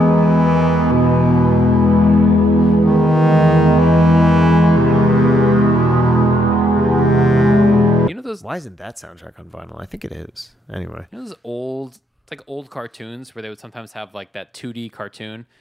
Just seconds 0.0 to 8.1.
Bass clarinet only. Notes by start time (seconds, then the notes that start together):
Already playing: E3
0.92 B2
2.84 D#3
3.79 E3
4.77 C3
5.76 B2
6.74 C3
7.72 B2